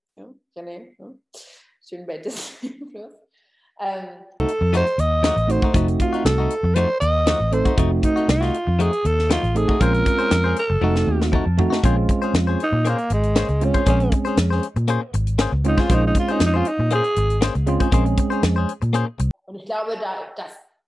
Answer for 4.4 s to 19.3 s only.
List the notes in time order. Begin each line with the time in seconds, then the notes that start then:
Already playing: D#4 A4
4.40 A3
4.48 closed hi-hat
4.61 F2, muted clean electric guitar stroke
4.73 F3 A3 D#4 F#4 C5, closed hi-hat
4.87 muted clean electric guitar stroke, closed hi-hat
4.98 D#2 D#5, muted clean electric guitar stroke, closed hi-hat
5.23 F3 A3 D#4 F#4, snare, closed hi-hat
5.36 A1, muted clean electric guitar stroke, closed hi-hat
5.48 A3 C4 D#4 F#4 C5, muted clean electric guitar stroke, closed hi-hat
5.62 A3 D#4 F#4, kick
5.73 F1 F3 A3 C4 D#4 F#4, kick, closed hi-hat
5.88 muted clean electric guitar stroke, closed hi-hat
6.00 F4, muted clean electric guitar stroke, kick, closed hi-hat
6.13 A3 D#4 F#4, closed hi-hat
6.25 C2 A4, muted clean electric guitar stroke, snare, closed hi-hat
6.38 A3 D#4 F#4
6.50 closed hi-hat
6.63 F2, muted clean electric guitar stroke
6.75 F3 A3 D#4 F#4 C5, closed hi-hat
6.90 muted clean electric guitar stroke
7.00 D#2 D#5, muted clean electric guitar stroke, closed hi-hat
7.27 F3 A3 D#4 F#4, snare, closed hi-hat
7.40 A1, muted clean electric guitar stroke
7.52 A3 C4 D#4 A4 C5, muted clean electric guitar stroke, closed hi-hat
7.65 A3 D#4 F#4, kick, closed hi-hat
7.77 F1 F3 A3 C4 D#4 F#4, kick, closed hi-hat
8.03 D#4, muted clean electric guitar stroke, kick, closed hi-hat
8.16 A3 D#4 F#4, closed hi-hat
8.28 C2 F4, snare, closed hi-hat
8.41 A3 D#4 F#4, snare, closed hi-hat
8.54 closed hi-hat
8.67 F2, muted clean electric guitar stroke
8.79 F3 A3 D#4 F#4 G#4, closed hi-hat
8.93 muted clean electric guitar stroke, closed hi-hat
9.05 D#2 A4, muted clean electric guitar stroke, closed hi-hat
9.19 snare
9.30 F3 A3 D#4 F4 F#4, snare, closed hi-hat
9.43 A1, muted clean electric guitar stroke, closed hi-hat
9.55 A3 C4 D#4 G#4 A4, muted clean electric guitar stroke, closed hi-hat
9.68 A3 D#4 F#4, kick
9.80 A#1 G#3 A#3 C4 C#4 F4 G#4 A#4 C5, kick, closed hi-hat
9.94 closed hi-hat
10.06 muted clean electric guitar stroke, kick, closed hi-hat
10.19 C#4 G#4 C5, closed hi-hat
10.31 F2, muted clean electric guitar stroke, snare, closed hi-hat
10.44 C#4 G#4 C5
10.56 A4, closed hi-hat
10.70 F#1, muted clean electric guitar stroke
10.81 F1 F3 A3 C4 D#4 F#4, high tom
10.96 snare
11.07 D#2, muted clean electric guitar stroke
11.22 snare
11.32 F3 A3 D#4 F#4 A5, kick
11.46 F2, muted clean electric guitar stroke
11.58 A3 C4 D#4 F#4, muted clean electric guitar stroke, floor tom
11.70 A3 D#4 F#4, snare
11.83 A#1 G#3 A#3 C4 C#4 F4 G#4 C5, kick, closed hi-hat
11.97 muted clean electric guitar stroke
12.09 muted clean electric guitar stroke, kick, closed hi-hat
12.22 C#4 G#4 C5, closed hi-hat
12.34 F2, muted clean electric guitar stroke, snare, closed hi-hat
12.47 C#4 G#4 C5
12.60 D#4, closed hi-hat
12.72 A#2, muted clean electric guitar stroke
12.85 A#3 C#4 G#4 C5, closed hi-hat
12.89 A#3
12.98 muted clean electric guitar stroke, closed hi-hat
13.10 G#1 G#3, muted clean electric guitar stroke, closed hi-hat
13.23 closed hi-hat
13.35 A#3 C#4 G#4 C5, snare, closed hi-hat
13.49 C#2, muted clean electric guitar stroke, closed hi-hat
13.61 G#3 C4 C#4 F4, muted clean electric guitar stroke, closed hi-hat
13.65 C#4
13.74 C#4 G#4 C5, kick, closed hi-hat
13.86 A#1 G#3 A#3 C4 C#4 G#4 C5, kick, closed hi-hat
14.00 closed hi-hat
14.12 muted clean electric guitar stroke, kick, closed hi-hat
14.25 C#4 G#4 C5, closed hi-hat
14.37 F2, muted clean electric guitar stroke, snare, closed hi-hat
14.50 C#4 G#4 C5, snare
14.63 closed hi-hat
14.76 A#2, muted clean electric guitar stroke, closed hi-hat
14.88 A#3 C#4 G#4 C5, closed hi-hat
15.02 muted clean electric guitar stroke
15.14 G#1, muted clean electric guitar stroke, closed hi-hat
15.27 closed hi-hat
15.38 A#3 C#4 G#4 C5, snare, closed hi-hat
15.52 C#2, muted clean electric guitar stroke
15.64 G#3 C4 C#4 D#4 F4, muted clean electric guitar stroke, closed hi-hat
15.77 C#4 F4 G#4 C5, kick, snare
15.89 A#1 G#3 A#3 C4 C#4 F4 G#4 C5, kick, closed hi-hat
15.95 D#4
16.07 D#4
16.15 muted clean electric guitar stroke, kick, closed hi-hat
16.19 F4
16.28 C#4 G#4 C5, closed hi-hat
16.32 D#4
16.40 F2, muted clean electric guitar stroke, snare, closed hi-hat
16.46 D#4
16.54 C#4 F4 G#4 C5
16.65 D#4, closed hi-hat
16.79 A#2, muted clean electric guitar stroke
16.90 A#3 C#4 G#4 C5, closed hi-hat
16.95 G#4
17.04 muted clean electric guitar stroke, closed hi-hat
17.16 G#1, muted clean electric guitar stroke, closed hi-hat
17.30 closed hi-hat
17.41 A#3 C#4 G#4 C5, snare, closed hi-hat
17.55 C#2, muted clean electric guitar stroke, closed hi-hat
17.66 G#3 C4 C#4 F4, muted clean electric guitar stroke, closed hi-hat
17.80 C#4 G#4 C5, kick, closed hi-hat
17.92 A#1 G#3 A#3 C4 C#4 G#4 C5, kick, closed hi-hat
18.05 muted clean electric guitar stroke, closed hi-hat
18.18 muted clean electric guitar stroke, kick, closed hi-hat
18.30 C#4 G#4 C5, closed hi-hat
18.43 F2, muted clean electric guitar stroke, snare, closed hi-hat
18.56 C#4 G#4 C5
18.69 closed hi-hat
18.82 A#2, muted clean electric guitar stroke, closed hi-hat
18.93 A#3 C#4 G#4 C5, closed hi-hat
19.07 muted clean electric guitar stroke
19.19 C2, muted clean electric guitar stroke, closed hi-hat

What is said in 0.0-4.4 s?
Ja, René, ja? schön bei Disney Plus. Ähm,